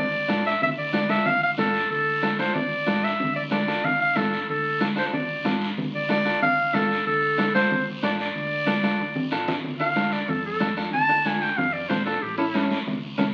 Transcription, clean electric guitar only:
0.28 0.51 D4 medium
0.28 0.52 F4 medium
0.28 0.52 A4 medium
0.93 0.99 D4 medium
0.93 0.99 F4 medium
0.93 0.99 A4 medium
1.09 1.27 D4 medium
1.09 1.27 F4 medium
1.09 1.27 A4 medium
1.58 1.81 D4 medium
1.58 1.81 F4 medium
1.58 1.81 A4 medium
2.23 2.28 D4 medium
2.23 2.29 F4 medium
2.23 2.29 A4 medium
2.39 2.56 D4 medium
2.39 2.56 F4 medium
2.39 2.56 A4 medium
2.86 3.10 D4 medium
2.86 3.10 F4 medium
2.86 3.10 A4 medium
3.51 3.57 D4 medium
3.51 3.57 F4 medium
3.51 3.58 A4 medium
3.67 3.85 D4 medium
3.67 3.85 F4 medium
3.67 3.85 A4 medium
4.16 4.39 D4 medium
4.16 4.39 F4 medium
4.16 4.39 A4 medium
4.81 4.87 D4 medium
4.81 4.87 F4 medium
4.81 4.87 A4 medium
4.96 5.13 D4 medium
4.96 5.14 F4 medium
4.96 5.14 A4 medium
5.45 5.68 D4 medium
5.45 5.68 F4 medium
5.45 5.68 A4 medium
6.09 6.15 D4 medium
6.09 6.15 F4 medium
6.09 6.16 A4 medium
6.25 6.43 D4 medium
6.25 6.43 F4 medium
6.25 6.43 A4 medium
6.73 6.97 D4 medium
6.73 6.97 F4 medium
6.73 6.97 A4 medium
7.38 7.44 D4 medium
7.38 7.44 F4 medium
7.38 7.45 A4 medium
7.55 7.72 D4 medium
7.55 7.72 F4 medium
7.55 7.72 A4 medium
8.03 8.26 D4 medium
8.03 8.26 F4 medium
8.03 8.26 A4 medium
8.67 8.73 D4 medium
8.67 8.73 F4 medium
8.67 8.73 A4 medium
8.83 9.01 D4 medium
8.83 9.01 F4 medium
8.83 9.01 A4 medium
9.32 9.55 D4 medium
9.32 9.55 F4 medium
9.32 9.55 A4 medium
9.80 9.86 D4 medium
9.80 9.86 F4 medium
9.80 9.86 A4 medium
9.96 10.19 D4 medium
9.96 10.19 F4 medium
9.96 10.19 A4 medium
10.60 10.67 D4 medium
10.60 10.67 F4 medium
10.60 10.67 A4 medium
10.77 10.89 D4 medium
10.77 10.89 F4 medium
10.77 10.89 A4 medium
11.09 11.15 D4 medium
11.09 11.15 F4 medium
11.09 11.16 A4 medium
11.25 11.48 D4 medium
11.25 11.49 F4 medium
11.25 11.49 A4 medium
11.90 11.96 D4 medium
11.90 11.96 F4 medium
11.90 11.96 A4 medium
12.06 12.18 D4 medium
12.06 12.18 F4 medium
12.06 12.18 A4 medium
12.38 12.44 C#4 medium
12.38 12.44 E4 medium
12.38 12.44 A4 medium
12.54 12.77 C#4 medium
12.54 12.77 E4 medium
12.54 12.78 A4 medium
13.18 13.24 C#4 medium
13.18 13.25 E4 medium
13.18 13.25 A4 medium

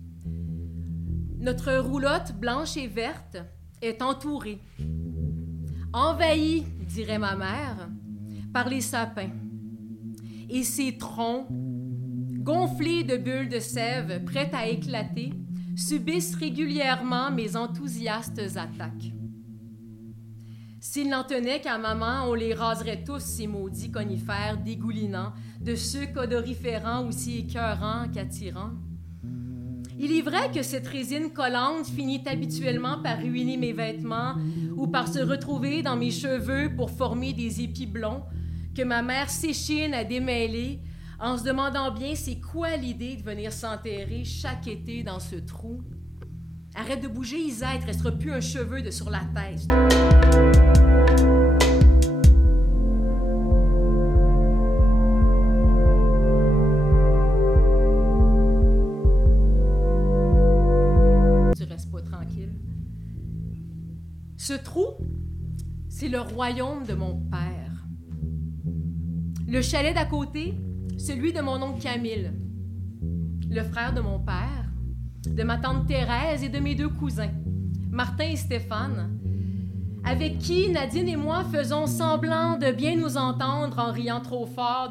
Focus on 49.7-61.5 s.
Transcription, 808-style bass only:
49.70 50.07 C2 loud
50.11 50.52 C2 loud
50.54 50.74 C2 loud
50.75 51.77 C2 loud
51.81 52.02 C2 loud
52.24 52.44 C2 loud
52.45 53.48 F1 loud
53.51 54.13 F1 medium
54.15 54.77 F1 loud
54.79 55.20 F1 loud
55.22 55.63 F1 loud
55.64 55.85 F1 loud
55.86 56.88 F1 loud
56.92 57.53 F1 loud
57.56 58.17 F1 loud
58.20 58.61 F1 loud
58.62 58.83 F1 loud
59.05 59.25 F1 loud
59.26 60.28 G1 loud
60.32 60.94 G1 medium
60.96 61.53 G1 loud

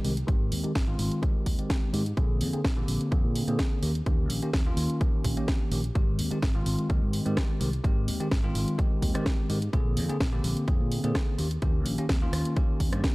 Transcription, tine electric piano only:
0.04 0.12 D#3 medium
0.04 0.12 G#3 medium
0.04 0.12 C4 medium
0.04 0.13 G4 medium
0.27 0.61 D#3 loud
0.27 0.61 G#3 medium
0.27 0.61 C4 medium
0.27 0.61 G4 loud
0.63 0.71 D#3 medium
0.63 0.71 G#3 medium
0.63 0.71 C4 medium
0.63 0.71 G4 medium
0.87 1.20 D#3 medium
0.87 1.20 G#3 medium
0.87 1.20 C4 medium
0.87 1.20 F4 loud
1.22 1.56 D#3 medium
1.22 1.56 G#3 medium
1.22 1.56 C4 medium
1.22 1.56 G4 medium
1.58 1.91 D#3 medium
1.58 1.91 G#3 medium
1.58 1.91 C4 medium
1.58 1.91 G4 medium
1.93 2.01 D#3 medium
1.93 2.01 G#3 medium
1.93 2.01 C4 medium
1.93 2.02 G4 medium
2.17 2.50 D3 medium
2.17 2.50 A#3 medium
2.17 2.50 C4 medium
2.17 2.51 G#4 loud
2.53 2.60 D3 medium
2.53 2.60 A#3 medium
2.53 2.60 C4 medium
2.53 2.60 G#4 medium
2.76 3.09 D3 loud
2.76 3.09 A#3 medium
2.76 3.09 C4 medium
2.76 3.09 G4 loud
3.11 3.45 D3 medium
3.11 3.45 A#3 medium
3.11 3.45 C4 medium
3.11 3.45 G#4 loud
3.48 3.80 D3 medium
3.48 3.80 A#3 medium
3.48 3.80 C4 medium
3.48 3.80 G#4 medium
3.82 3.90 D#3 medium
3.82 3.90 A#3 medium
3.82 3.91 C#4 medium
3.82 3.91 G4 medium
4.06 4.39 D#3 medium
4.06 4.39 A#3 medium
4.06 4.40 C#4 medium
4.06 4.40 G4 loud
4.42 4.49 D#3 medium
4.42 4.49 A#3 medium
4.42 4.50 C#4 medium
4.42 4.50 G4 medium
4.66 4.98 D#3 loud
4.66 4.98 A#3 medium
4.66 4.98 C#4 medium
4.66 4.98 F4 loud
5.01 5.34 D#3 medium
5.01 5.34 A#3 medium
5.01 5.34 C#4 medium
5.01 5.34 G4 loud
5.37 5.69 D#3 medium
5.37 5.69 A#3 medium
5.37 5.69 C#4 medium
5.37 5.69 G4 medium
5.72 5.79 D#3 medium
5.72 5.80 A#3 medium
5.72 5.80 C#4 medium
5.72 5.80 G4 medium
5.95 6.28 D#3 medium
5.95 6.28 G#3 medium
5.95 6.28 C4 medium
5.95 6.29 G4 loud
6.31 6.38 D#3 medium
6.31 6.38 G#3 medium
6.31 6.38 C4 medium
6.31 6.38 G4 medium
6.55 6.87 D#3 loud
6.55 6.87 G#3 medium
6.55 6.87 C4 medium
6.55 6.87 F4 loud
6.90 7.23 D#3 medium
6.90 7.23 G#3 medium
6.90 7.23 C4 medium
6.90 7.23 G4 medium
7.25 7.58 D#3 medium
7.25 7.58 G#3 medium
7.25 7.58 C4 medium
7.25 7.58 G4 medium
7.60 7.68 D#3 medium
7.60 7.68 G#3 medium
7.60 7.68 C4 medium
7.60 7.68 G4 medium
7.84 8.17 D#3 medium
7.84 8.17 G#3 medium
7.84 8.17 C4 medium
7.84 8.17 G4 loud
8.20 8.27 D#3 medium
8.20 8.27 G#3 medium
8.20 8.27 C4 medium
8.20 8.28 G4 medium
8.43 8.76 D#3 loud
8.43 8.76 G#3 medium
8.43 8.76 C4 medium
8.43 8.76 F4 loud
8.78 9.11 D#3 medium
8.78 9.12 G#3 medium
8.78 9.12 C4 medium
8.78 9.12 G4 loud
9.14 9.47 D#3 medium
9.14 9.47 G#3 medium
9.14 9.47 C4 medium
9.14 9.47 G4 medium
9.49 9.57 D#3 medium
9.49 9.57 G#3 medium
9.49 9.57 C4 medium
9.49 9.58 G4 medium
9.73 10.06 D3 loud
9.73 10.06 A#3 medium
9.73 10.06 C4 medium
9.73 10.07 G#4 loud
10.09 10.16 D3 medium
10.09 10.16 A#3 medium
10.09 10.16 C4 medium
10.09 10.16 G#4 medium
10.32 10.65 D3 medium
10.32 10.65 A#3 medium
10.32 10.65 C4 medium
10.32 10.65 G4 loud
10.68 11.01 D3 medium
10.68 11.01 A#3 medium
10.68 11.01 C4 medium
10.68 11.01 G#4 loud
11.04 11.36 D3 medium
11.04 11.36 A#3 medium
11.04 11.36 C4 medium
11.04 11.36 G#4 medium
11.38 11.46 D#3 medium
11.38 11.46 A#3 medium
11.38 11.47 C#4 medium
11.38 11.47 G4 medium
11.62 11.95 D#3 loud
11.62 11.95 A#3 medium
11.62 11.95 C#4 medium
11.62 11.96 G4 loud
11.98 12.05 D#3 medium
11.98 12.05 A#3 medium
11.98 12.05 C#4 medium
11.98 12.06 G4 medium
12.22 12.54 D#3 medium
12.22 12.54 A#3 medium
12.22 12.54 C#4 medium
12.22 12.54 F4 loud
12.56 12.90 D#3 medium
12.56 12.90 A#3 medium
12.56 12.90 C#4 medium
12.56 12.90 G4 loud
12.93 13.15 D#3 medium
12.93 13.15 A#3 medium
12.93 13.15 C#4 medium
12.93 13.15 G4 medium

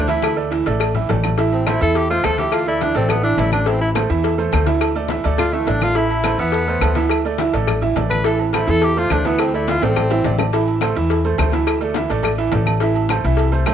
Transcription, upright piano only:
0.08 0.32 E3 medium
0.08 0.32 E4 medium
0.08 0.32 E5 medium
0.36 0.49 A3 medium
0.36 0.49 A4 medium
0.36 0.49 D5 medium
0.51 0.63 E3 medium
0.51 0.63 E4 medium
0.51 0.64 E5 medium
0.66 0.90 A3 medium
0.66 0.90 A4 medium
0.66 0.90 D5 medium
0.95 1.06 E3 medium
0.95 1.07 E4 medium
0.95 1.07 E5 medium
1.09 1.33 A3 medium
1.09 1.33 A4 medium
1.09 1.33 D5 medium
1.38 1.61 E3 medium
1.38 1.61 E4 medium
1.38 1.62 E5 medium
1.67 1.78 A3 medium
1.67 1.79 A4 medium
1.67 1.79 C5 medium
1.80 2.04 E3 medium
1.80 2.04 E4 loud
1.80 2.04 E5 loud
2.10 2.21 A3 medium
2.10 2.22 A4 medium
2.10 2.22 C5 medium
2.24 2.36 A3 medium
2.24 2.36 A4 medium
2.24 2.36 C5 medium
2.38 2.62 E3 medium
2.38 2.62 E4 medium
2.38 2.62 E5 medium
2.67 2.78 A3 medium
2.67 2.79 A4 medium
2.67 2.79 D5 medium
2.81 2.93 E3 medium
2.81 2.93 E4 medium
2.81 2.93 E5 medium
2.95 3.19 A3 medium
2.95 3.19 A4 medium
2.95 3.19 D5 medium
3.23 3.35 E3 medium
3.23 3.35 E4 medium
3.23 3.36 E5 medium
3.38 3.62 A3 medium
3.38 3.62 A4 medium
3.38 3.62 D5 medium
3.67 3.90 E3 medium
3.67 3.90 E4 medium
3.67 3.91 E5 medium
3.95 4.07 A3 medium
3.95 4.07 A4 medium
3.95 4.07 C5 medium
4.09 4.33 E3 medium
4.09 4.33 E4 medium
4.09 4.33 E5 loud
4.38 4.50 A3 medium
4.38 4.50 A4 medium
4.38 4.50 C5 medium
4.53 4.65 A3 medium
4.53 4.65 A4 medium
4.53 4.65 C5 medium
4.66 4.90 E3 medium
4.66 4.90 E4 medium
4.66 4.91 E5 medium
4.95 5.07 A3 medium
4.95 5.07 A4 medium
4.95 5.08 D5 medium
5.10 5.22 E3 medium
5.10 5.22 E4 medium
5.10 5.22 E5 medium
5.24 5.48 A3 medium
5.24 5.48 A4 medium
5.24 5.48 D5 medium
5.53 5.65 E3 medium
5.53 5.65 E4 medium
5.53 5.65 E5 medium
5.67 5.91 A3 medium
5.67 5.91 A4 medium
5.67 5.91 D5 medium
5.95 6.19 E3 medium
5.95 6.19 E4 medium
5.95 6.20 E5 medium
6.23 6.36 A3 medium
6.23 6.36 A4 medium
6.23 6.36 C5 medium
6.38 6.62 E3 medium
6.38 6.62 E4 medium
6.38 6.63 E5 medium
6.67 6.79 A3 medium
6.67 6.79 A4 medium
6.67 6.80 C5 medium
6.81 6.93 A3 medium
6.81 6.94 A4 medium
6.81 6.94 C5 medium
6.96 7.20 E3 medium
6.96 7.20 E4 medium
6.96 7.20 E5 medium
7.25 7.37 A3 medium
7.25 7.37 A4 medium
7.25 7.37 D5 medium
7.39 7.51 E3 medium
7.39 7.51 E4 medium
7.39 7.51 E5 medium
7.53 7.77 A3 medium
7.53 7.77 A4 medium
7.53 7.77 D5 medium
7.81 7.93 E3 medium
7.81 7.94 E4 medium
7.81 7.94 E5 medium
7.96 8.20 A3 medium
7.96 8.20 A4 medium
7.96 8.20 D5 medium
8.24 8.48 E3 medium
8.24 8.48 E4 medium
8.24 8.48 E5 medium
8.53 8.65 A3 medium
8.53 8.65 A4 medium
8.53 8.65 C5 medium
8.67 8.91 E3 medium
8.67 8.91 E4 loud
8.67 8.91 E5 medium
8.96 9.08 A3 medium
8.96 9.08 A4 medium
8.96 9.08 C5 medium
9.11 9.22 A3 medium
9.11 9.22 A4 medium
9.11 9.23 C5 medium
9.25 9.49 E3 loud
9.25 9.49 E4 medium
9.25 9.49 E5 medium
9.54 9.65 A3 medium
9.54 9.65 A4 medium
9.54 9.66 D5 medium
9.68 9.80 E3 medium
9.68 9.80 E4 medium
9.68 9.80 E5 medium
9.83 10.06 A3 medium
9.83 10.06 A4 medium
9.83 10.06 D5 medium
10.11 10.22 E3 medium
10.11 10.22 E4 medium
10.11 10.23 E5 medium
10.25 10.48 A3 medium
10.25 10.48 A4 medium
10.25 10.48 D5 medium
10.53 10.77 E3 medium
10.53 10.77 E4 medium
10.53 10.77 E5 medium
10.82 10.93 A3 medium
10.82 10.94 A4 medium
10.82 10.94 C5 medium
10.96 11.19 E3 medium
10.96 11.20 E4 medium
10.96 11.20 E5 loud
11.25 11.36 A3 medium
11.25 11.36 A4 medium
11.25 11.37 C5 medium
11.38 11.50 A3 medium
11.38 11.50 A4 medium
11.38 11.50 C5 medium
11.53 11.76 E3 medium
11.53 11.77 E4 medium
11.53 11.77 E5 medium
11.81 11.93 A3 medium
11.81 11.93 A4 medium
11.81 11.93 D5 medium
11.95 12.07 E3 medium
11.95 12.07 E4 medium
11.95 12.08 E5 medium
12.10 12.33 A3 medium
12.10 12.33 A4 medium
12.10 12.34 D5 medium
12.38 12.50 E3 medium
12.38 12.50 E4 medium
12.38 12.50 E5 medium
12.52 12.75 A3 medium
12.52 12.76 A4 medium
12.52 12.76 D5 medium
12.81 13.04 E3 medium
12.81 13.05 E4 medium
12.81 13.05 E5 medium
13.10 13.22 A3 medium
13.10 13.22 A4 medium
13.10 13.22 C5 medium
13.25 13.48 E3 loud
13.25 13.48 E4 medium
13.25 13.48 E5 loud
13.52 13.64 A3 medium
13.52 13.64 A4 medium
13.52 13.64 C5 medium
13.66 13.73 A3 medium
13.66 13.73 A4 medium
13.66 13.73 C5 medium

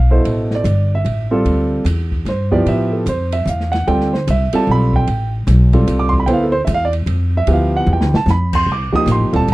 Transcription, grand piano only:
0.00 0.23 F5 medium
0.11 0.63 B2 medium
0.11 0.63 E4 medium
0.11 0.63 A4 medium
0.11 0.63 C5 medium
0.55 0.91 D5 medium
0.95 1.44 E5 medium
1.31 1.83 G3 medium
1.31 1.83 C4 medium
1.31 1.83 F4 medium
1.31 1.84 A4 medium
2.29 2.53 C5 medium
2.51 3.03 F3 medium
2.51 3.03 B3 medium
2.51 3.04 E4 medium
2.51 3.04 G4 medium
2.51 2.66 D5 medium
2.68 2.92 E5 medium
2.92 3.06 A4 medium
3.09 3.33 C5 medium
3.33 3.47 E5 medium
3.49 3.73 F5 medium
3.72 3.86 F#5 medium
3.87 4.10 G3 medium
3.87 4.10 C4 medium
3.87 4.10 F4 medium
3.87 4.10 A4 medium
3.87 4.12 G5 medium
4.13 4.27 C5 medium
4.30 4.54 E5 medium
4.53 5.05 G3 medium
4.53 5.04 C4 medium
4.53 5.05 F4 medium
4.53 5.05 A4 medium
4.53 4.68 A5 medium
4.71 4.94 B5 loud
4.96 5.32 G5 medium
5.73 6.25 G3 medium
5.73 6.25 C4 medium
5.73 6.25 F4 medium
5.73 6.25 A4 medium
5.99 6.12 D6 medium
6.09 6.12 C6 medium
6.20 6.25 B5 medium
6.26 6.50 B3 medium
6.26 6.51 E4 medium
6.26 6.42 A4 medium
6.26 6.51 C5 medium
6.26 6.29 G5 medium
6.33 6.43 F5 medium
6.44 6.54 A4 medium
6.52 6.60 C5 medium
6.65 6.69 E5 medium
6.74 6.83 F5 loud
6.85 6.91 D5 medium
7.37 7.49 E5 medium
7.47 8.08 F3 medium
7.47 8.08 B3 medium
7.47 8.08 E4 medium
7.47 8.08 G4 medium
7.53 7.75 F5 medium
7.77 7.89 F#5 medium
7.93 8.15 G5 medium
8.16 8.29 A5 loud
8.30 8.54 B5 medium
8.55 8.68 C6 loud
8.72 8.95 D6 medium
8.92 9.30 F3 medium
8.92 9.30 A#3 medium
8.92 9.30 D#4 medium
8.92 9.30 G4 medium
8.92 9.08 D#6 loud
9.12 9.34 C6 medium
9.33 9.46 G3 medium
9.33 9.46 C4 medium
9.33 9.46 F4 medium
9.33 9.46 A4 medium
9.33 9.48 A5 loud

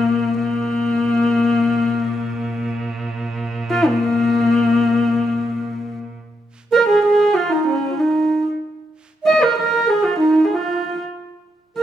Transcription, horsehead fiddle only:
0.00 0.37 A#3 loud
0.38 2.72 A#3 medium
3.71 3.89 F4 medium
3.87 5.96 A#3 loud
6.73 6.87 A#4 medium
6.88 7.03 G#4 medium
7.05 7.38 G#4 medium
7.36 7.53 F4 medium
7.52 7.66 D#4 medium
7.67 8.01 C#4 medium
7.99 8.46 D#4 medium
9.27 9.45 D#5 medium
9.43 9.58 A#4 medium
9.59 9.91 A#4 medium
9.89 10.06 G#4 medium
10.04 10.19 F4 medium
10.19 10.46 D#4 medium
10.44 10.56 G#4 medium
10.54 11.00 F4 medium
11.78 11.82 A#4 medium

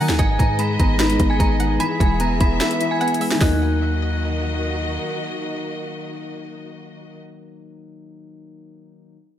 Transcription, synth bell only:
0.00 0.15 A#5 medium
0.00 0.15 A#6 medium
0.19 0.35 G#5 loud
0.19 0.35 G#6 medium
0.39 0.55 A#5 medium
0.39 0.55 A#6 medium
0.59 0.75 B5 medium
0.59 0.76 B6 medium
0.79 0.95 A#5 medium
0.79 0.96 A#6 medium
1.00 1.28 B5 medium
1.00 1.28 B6 medium
1.30 1.38 G#5 medium
1.30 1.38 G#6 medium
1.40 1.78 A#5 medium
1.40 1.78 A#6 medium
1.80 1.96 B5 loud
1.80 1.96 B6 medium
2.00 2.16 G#5 medium
2.00 2.17 G#6 medium
2.21 2.36 A#5 medium
2.21 2.37 A#6 medium
2.41 2.56 B5 medium
2.41 2.57 B6 medium
2.61 2.89 B5 medium
2.61 2.90 B6 medium
2.91 2.99 G#5 medium
2.91 2.99 G#6 medium
3.01 3.17 G#5 medium
3.01 3.17 G#6 medium
3.41 4.58 F#6 medium

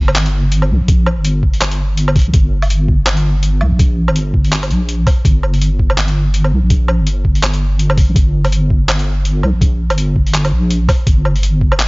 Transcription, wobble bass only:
0.00 0.72 G1 loud
0.70 0.80 C2 loud
0.81 1.19 A#1 medium
1.17 2.28 G1 medium
2.26 2.33 A#1 medium
2.34 3.63 G1 loud
3.61 3.71 C2 loud
3.72 4.10 A#1 medium
4.08 4.72 G1 medium
4.71 5.06 A#1 medium
5.25 6.54 G1 loud
6.52 6.62 C2 loud
6.63 7.01 A#1 medium
6.99 8.10 G1 medium
8.08 8.15 A#1 medium
8.16 9.45 G1 loud
9.43 9.53 C2 loud
9.54 9.91 A#1 medium
9.90 10.54 G1 medium
10.52 10.88 A#1 loud
11.07 11.87 G1 loud

